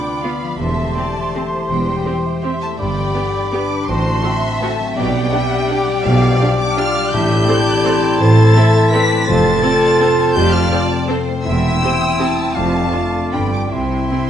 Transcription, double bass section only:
0.59 E1
1.70 E1
2.80 G1
3.89 A1
4.98 B1
6.05 B1
7.13 A1
8.20 A1
9.29 F1
10.36 F1
11.46 E1
12.57 F1
13.33 G1
13.73 C2

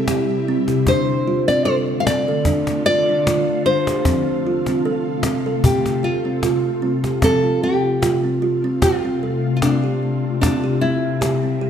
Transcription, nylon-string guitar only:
0.88 C5
1.48 D5
1.65 C5
2.00 F5
2.07 D5
2.86 D5
3.66 C5
5.65 G4
6.04 F4
7.24 A4
7.63 G4
8.47 F4
8.82 F4
9.57 F4
9.62 D4
10.41 D4
10.81 E4

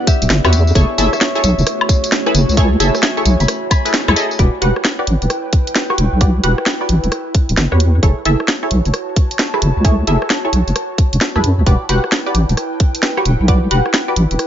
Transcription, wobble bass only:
0.21 D1
0.30 G1
0.44 E2
0.75 F#1
0.98 F#1
1.43 B1
1.58 F#1
2.34 F#1
2.49 C#2
2.80 F#1
3.25 B1
3.40 F#1
4.08 C#2
4.39 E1
4.62 E1
5.07 A1
5.22 E1
5.98 E1
6.12 B1
6.43 E1
6.89 A1
7.03 E1
7.49 D1
7.57 G1
7.72 E2
8.03 F#1
8.25 F#1
8.71 B1
8.86 F#1
9.62 F#1
9.77 C#2
10.07 F#1
10.53 B1
10.67 F#1
11.13 E1
11.35 C#2
11.44 F#2
11.58 C#2
11.66 E1
11.89 E1
12.34 A1
12.49 E1
13.25 E1
13.40 B1
13.71 E1
14.16 A1
14.31 E1

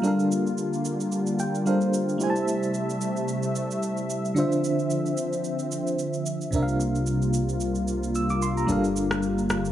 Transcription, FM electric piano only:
0.02 G3 D4 A4
0.06 A#4 F5
1.40 G5
1.66 G3 D4 A4 A#4 C5 F5
2.18 A3 E4 G4
2.22 C5 G#5
2.30 A5
4.34 D3 D4 F4
4.38 C5 E5
6.51 C3 C4 D4
6.55 A#4 E5
6.62 F5
8.16 E6
8.30 D6
8.42 C6
8.57 A#5
8.67 G3 D4 A4 A#4
8.72 F5

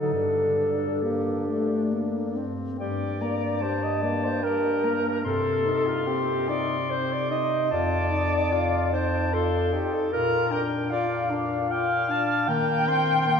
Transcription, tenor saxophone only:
Already playing: F#3
0.13 G3
1.02 A#3
1.47 A3
1.92 A#3
2.37 C4
2.79 G3
3.21 A#3
3.62 G3
4.03 A#3
4.43 G3
4.84 A#3
5.24 C4
5.65 D#4
6.07 C4
6.49 D#4
6.91 C4
7.31 D#4
7.71 F4
8.12 D#4
8.53 F4
8.93 D#4
9.33 F4
9.73 D#4
10.13 F4
10.51 D4
10.92 F4
11.30 D4
11.70 F4
12.09 D4
12.48 A#3
12.88 C4
13.27 A#3

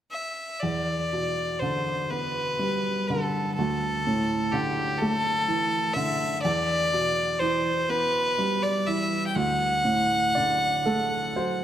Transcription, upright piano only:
0.63 E2
1.13 B2
1.62 D3
2.11 B3
2.59 G3
3.10 D3
3.58 D2
4.07 A2
4.53 D3
5.02 A3
5.48 E3
5.96 D3
6.45 E2
6.93 B2
7.41 E3
7.89 B3
8.38 G3
8.88 E3
9.36 D2
9.85 A2
10.35 D3 D5
10.86 A3 A4
11.36 F#3 C5

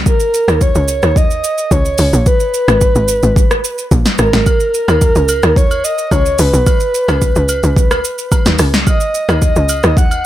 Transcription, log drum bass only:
0.48 D#2
0.75 C#2
1.03 D#2
1.71 C#2
1.99 C#2
2.13 A#1
2.68 G#1
2.95 G#1
3.23 G#1
3.91 A#1
4.19 G#1
4.33 G#1
4.88 D#2
5.16 C#2
5.43 D#2
6.11 C#2
6.39 C#2
6.53 B1
7.08 C#2
7.36 C#2
7.63 C#2
8.46 D#2
8.59 C#2
9.29 D#2
9.56 C#2
9.84 D#2

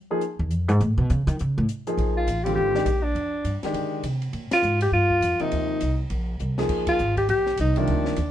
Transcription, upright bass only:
0.39 D#2
0.52 F2
0.68 G#2
0.81 A2
0.98 B2
1.10 C#3
1.27 D#3
1.41 C#3
1.58 A2
1.97 A#1
2.27 A1
2.57 G#1
2.86 A#1
3.15 F2
3.44 G2
3.63 muted upright bass stroke
3.73 D3
4.03 C3
4.33 A#2
4.51 muted upright bass stroke
4.63 G#2
4.92 G2
5.21 F2
5.40 muted upright bass stroke
5.52 D#2
5.82 C2
6.10 A#1
6.40 C2
6.69 A#1
7.00 G#1
7.29 A#1
7.59 C2
7.89 D2
8.17 D#2

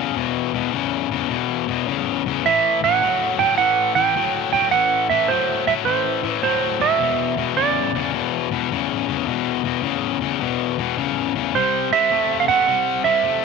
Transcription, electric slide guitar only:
2.46 E5
2.84 F#5
3.39 G5
3.58 F#5
3.95 G5
4.53 G5
4.71 F#5
5.10 E5
5.28 C5
5.67 E5
5.85 C5
6.28 B4
6.43 C5
6.81 E5
7.57 D5
11.55 C5
11.93 E5
12.40 F5
12.48 F#5
13.04 E5

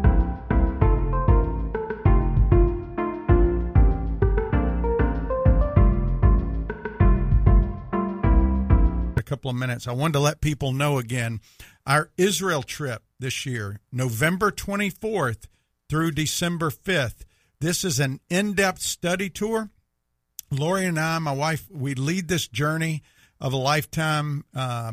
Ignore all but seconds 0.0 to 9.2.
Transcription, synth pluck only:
0.04 A#3 C4 E4
0.51 A#3 C4 E4
0.81 A3 D#4 F4
1.28 A3 D#4 F4
2.05 A3 D#4 F4
2.52 A3 D#4 F4
2.98 A3 D#4 F4
3.29 A#3 C4 D4
3.75 A#3 C4 D4
4.53 A#3 C4 D4
4.99 A#3 C4 D4
5.45 A#3 C4 D4
5.76 G3 A3 F4
6.22 G3 A3 F4
7.00 G3 A3 F4
7.46 G3 A3 F4
7.93 G3 A3 F4
8.23 A#3 C4 E4
8.70 A#3 C4 E4

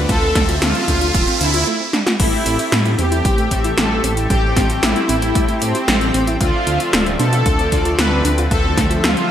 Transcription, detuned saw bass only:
0.09 D2
0.35 D2
0.62 D2
0.88 D2
1.14 D1
1.41 D2
2.20 A1
2.46 A1
2.72 A2
2.99 E2
3.25 A1
3.51 A1
3.78 A1
4.04 A1
4.30 A1
4.56 A1
4.83 A1
5.09 A1
5.35 A2
5.62 A2
5.88 A1
6.14 A1
6.41 D2
6.67 D2
6.93 D1
7.20 B2
7.46 D2
7.72 D2
7.99 D2
8.25 D2
8.51 D2
8.77 D2
9.04 D2

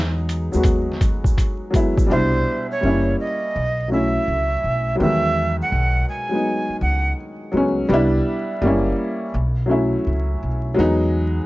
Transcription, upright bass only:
Already playing: E2
0.54 D#2
2.11 C2
2.83 F#1
3.56 B1
4.28 C#2
4.64 B1
5.00 E2
5.72 B1
6.69 muted upright bass stroke
6.81 C#2
7.54 C#2
7.89 C2
8.61 F#1
9.34 B1
10.07 C#2
10.43 B1
10.79 E2

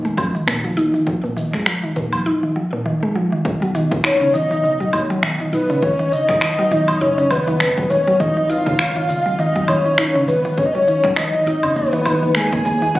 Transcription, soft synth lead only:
4.04 C#5
4.33 D#5
5.53 B4
5.83 C#5
6.12 D#5
7.01 C#5
7.31 B4
7.90 C#5
8.20 D#5
8.49 F5
9.39 D#5
9.68 C#5
10.27 B4
10.58 C#5
10.65 D#5
10.73 C#5
11.17 D#5
11.76 B4
12.36 G#5
12.96 F#5

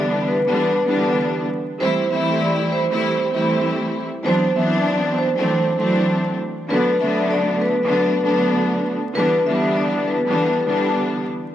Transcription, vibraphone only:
Already playing: D5
0.28 B4
1.80 C5
2.11 E5
2.41 D5
2.72 C5
4.26 C5
4.56 E5
4.87 D5
5.18 C5
6.70 B4
7.01 E5
7.30 D5
7.62 B4
9.15 B4
9.46 E5
9.77 D5
10.08 B4

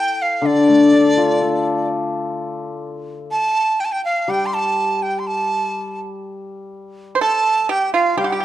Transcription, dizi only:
Already playing: G5
0.22 F5
0.46 D5
3.31 A5
3.80 G5
3.85 A5
3.92 G5
4.05 F5
4.30 G5
4.46 C6
4.55 A5
5.03 G5
5.19 C6
5.27 A5
7.21 A5
7.70 G5
7.94 F5
8.19 G5

